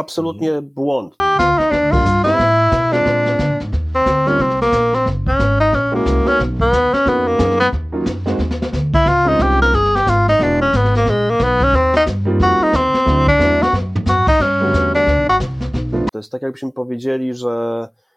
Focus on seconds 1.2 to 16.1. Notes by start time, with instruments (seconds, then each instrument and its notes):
Already playing: upright bass D#2, tenor saxophone G4
1.39 upright bass D2, tenor saxophone F4, kick, snare, hi-hat pedal
1.58 tenor saxophone D#4, muted upright bass stroke, snare
1.71 upright bass D#2, tenor saxophone D4, brush sweep, kick, snare
1.82 upright bass D2
1.91 upright bass A#1, grand piano G3 A#3 D4 F4, tenor saxophone F4, kick, ride
2.04 upright bass G2, hi-hat pedal
2.24 grand piano G3 B3 C4 E4, tenor saxophone E4, snare
2.39 upright bass A2, brush sweep, kick, snare
2.72 upright bass B2, kick, snare, hi-hat pedal
2.92 grand piano G#3 C4 D4 F4, tenor saxophone D4, snare
3.05 upright bass A#2, brush sweep, kick, snare
3.26 snare
3.39 upright bass D3, kick, snare, hi-hat pedal
3.49 upright bass A#2
3.60 upright bass G#2, snare
3.72 upright bass D#2, brush sweep, kick, snare
3.95 tenor saxophone C4
4.05 upright bass D2, kick, snare, hi-hat pedal
4.25 grand piano G3 A#3 C4 D#4 F4, tenor saxophone C#4, snare
4.39 upright bass C2, tenor saxophone C4, brush sweep, kick, snare
4.50 snare
4.61 tenor saxophone A#3, snare
4.72 upright bass A#1, kick, snare, hi-hat pedal
4.93 tenor saxophone C4, snare
5.05 upright bass F#1, brush sweep, kick, snare
5.26 tenor saxophone C#4, kick
5.39 upright bass G#1, kick, snare, hi-hat pedal
5.60 tenor saxophone D#4
5.72 upright bass A#1, tenor saxophone C#4, brush sweep, kick, snare
5.92 grand piano G#3 A#3 C#4 E4 F#4, tenor saxophone A#3
6.06 upright bass C2, kick, snare, hi-hat pedal
6.25 grand piano A#3 B3 C#4 D#4 F#4, tenor saxophone C#4, muted upright bass stroke, snare
6.39 upright bass B1, brush sweep, kick, snare
6.60 tenor saxophone B3, kick
6.72 upright bass D#2, kick, snare, hi-hat pedal
6.93 tenor saxophone C#4, muted upright bass stroke, snare
7.05 upright bass F2, grand piano A#3 B3 C#4 D#4 F#4, tenor saxophone B3, brush sweep, kick, snare
7.27 tenor saxophone A#3
7.38 upright bass F#2, grand piano A#3 B3 C#4 D#4 G#4, kick, snare, hi-hat pedal
7.50 snare
7.60 tenor saxophone B3, snare
7.72 upright bass D#2, brush sweep, kick, snare
7.92 grand piano F#3 A#3 C#4 D#4 F4
8.06 upright bass F#2, kick, snare, hi-hat pedal
8.26 grand piano G#3 A#3 C4 D#4 F#4, snare
8.38 upright bass D#2, snare
8.51 snare
8.62 snare
8.72 upright bass D2, snare, hi-hat pedal
8.94 tenor saxophone E4, kick, crash
9.06 upright bass C#2, tenor saxophone F4, brush sweep, kick, snare
9.25 grand piano G#3 C4 C#4 D#4 F4, tenor saxophone D#4
9.39 upright bass C2, tenor saxophone G4, kick, snare, hi-hat pedal
9.51 snare
9.62 tenor saxophone A#4, snare
9.72 upright bass G1, tenor saxophone G#4, brush sweep, kick, snare
9.85 snare
9.96 tenor saxophone G4, snare
10.06 upright bass G#1, tenor saxophone F4, kick, snare, hi-hat pedal
10.28 tenor saxophone D#4, snare
10.39 upright bass E1, grand piano G#3 B3 D4 E4 F#4, brush sweep, kick, snare
10.43 tenor saxophone D4
10.61 tenor saxophone C#4
10.73 upright bass G#1, tenor saxophone B3, kick, snare, hi-hat pedal
10.84 snare
10.95 tenor saxophone A#3, snare
11.06 upright bass A#1, brush sweep, kick, snare
11.10 tenor saxophone G#3
11.30 tenor saxophone A#3
11.40 upright bass B1, kick, snare, hi-hat pedal
11.44 tenor saxophone B3
11.60 tenor saxophone C#4, kick, snare
11.73 upright bass D#2, tenor saxophone C4, brush sweep, kick, snare
11.94 tenor saxophone D#4, snare
12.06 upright bass G2, kick, snare, hi-hat pedal
12.25 grand piano G3 A#3 C4 D#4 F4
12.39 upright bass F2, tenor saxophone F#4, brush sweep, kick, snare
12.59 tenor saxophone D#4, muted upright bass stroke
12.73 upright bass D#2, tenor saxophone C4, kick, snare, hi-hat pedal
12.94 muted upright bass stroke, snare
13.05 upright bass D2, grand piano F#3 A3 C4 D4 E4, brush sweep, kick, snare
13.27 tenor saxophone D4, kick
13.39 upright bass E2, grand piano F#3 A3 C4 D4 E4, snare, hi-hat pedal
13.62 tenor saxophone F#4, snare
13.72 upright bass F#2, snare
13.95 floor tom
14.06 upright bass F#2, tenor saxophone F#4, snare, hi-hat pedal
14.27 tenor saxophone D#4, muted upright bass stroke, kick, crash
14.39 upright bass G2, tenor saxophone C#4, brush sweep, kick, snare
14.60 grand piano D3 G3 A3 B3 F#4
14.73 upright bass E2, kick, snare, hi-hat pedal
14.94 tenor saxophone D4, snare
15.06 upright bass D2, brush sweep, kick, snare
15.17 upright bass B1
15.28 upright bass G1, tenor saxophone F#4
15.40 upright bass C2, kick, snare, hi-hat pedal
15.60 snare
15.73 upright bass B1, brush sweep, kick, snare
15.92 grand piano F3 A3 B3 D4 F4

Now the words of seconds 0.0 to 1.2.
absolutnie mhm. błąd.